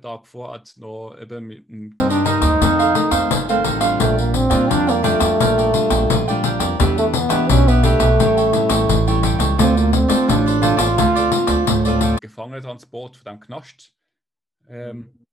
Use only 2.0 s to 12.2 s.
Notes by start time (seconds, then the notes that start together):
Already playing: G2 G3 A#3 D#4
2.10 D4 A#4 C5 D#5, pandeiro
2.25 G3 A#3 D#4 A#4 C5 D#5, pandeiro
2.41 D#2 A#4 C5 D#5, pandeiro
2.61 F2 D#3 A3 C4 D#4 A4 C5 F5, pandeiro
2.79 A4 C5 F5, pandeiro
2.94 D#3 A3 C4, muted cavaquinho stroke, pandeiro
3.11 F2 A4 C5 F5, pandeiro
3.30 G1 C3, pandeiro
3.49 D#3 A3 C4 A4 C5 F5, pandeiro
3.64 A1 D#4 A4 C5 F5, pandeiro
3.80 G3 D4 F4 A4 C5 F5, pandeiro
4.00 A#1 A#2 A3 D4 A#4 D5 G5, pandeiro
4.18 A#3, pandeiro
4.34 C4, muted cavaquinho stroke, pandeiro
4.50 A#2 G3 D4 F4 A#4 D5 G5, pandeiro
4.69 F2 F3 D4 A#4 D5 G5, pandeiro
4.87 A#3 A#4 D5 G5, pandeiro
5.03 G3 A3 D4 F4 A#4 D5 G5, pandeiro
5.20 F2 A#4 D5 G5, pandeiro
5.40 A#1 A#2 D4 A#4 D5 G5, pandeiro
5.58 A#4 D5 G5, pandeiro
5.73 G3 D4 F4, muted cavaquinho stroke, pandeiro
5.90 A#1 D5 G5, pandeiro
6.10 A#1 F3, pandeiro
6.28 G3 D4 F4 A#4 D5 G5, pandeiro
6.44 D4 A#4 D5 G5, pandeiro
6.60 F2 A#4 D5 G5, pandeiro
6.79 E2 E3 G3 B3 D4 G4 B4 E5, pandeiro
6.98 A3, pandeiro
7.14 B3, muted cavaquinho stroke, pandeiro
7.29 E3 B3 D4 G4 B4 E5, pandeiro
7.49 B1 B2 C#4 D4 G4 B4 E5, pandeiro
7.68 B3 G4 B4 E5, pandeiro
7.83 A3 B3 D4 G4 B4 E5, pandeiro
7.99 B1 G4 B4 E5, pandeiro
8.19 A1 A2 G3 C#4 E4 G4 A4 C#5 G5, pandeiro
8.37 A4 C#5 G5, pandeiro
8.53 G3 C#4 E4, muted cavaquinho stroke, pandeiro
8.69 A1 A4 C#5 G5, pandeiro
8.89 A1 E3, pandeiro
9.07 G3 C#4 E4 A4 C#5 G5, pandeiro
9.23 G4 A4 C#5 G5, pandeiro
9.39 C#2 A4 C#5 G5, pandeiro
9.58 D2 D3 A3 C4 F4 A4 C5 D5, pandeiro
9.77 A#3, pandeiro
9.92 C4, muted cavaquinho stroke, pandeiro
10.08 A3 C4 F4 A4 C5 D5, pandeiro
10.28 A1 A2 D4 F4 A4 C5 D5, pandeiro
10.46 A4 C5 D5, pandeiro
10.62 A3 C4 F4 A4 C5 D5, pandeiro
10.77 A1 F4 A4 C5 D5, pandeiro
10.97 D2 D3 A3 C4 F4 A4 C5 D5, pandeiro
11.15 A4 C5 D5, pandeiro
11.31 A3 C4 F4, muted cavaquinho stroke, pandeiro
11.47 D2 A4 C5 D5, pandeiro
11.67 D2 A2, pandeiro
11.85 A3 C4 F4 A4 C5 D5, pandeiro
12.01 F4 A4 C5 D5, pandeiro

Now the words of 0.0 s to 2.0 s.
Tag vorher noch eben mit einem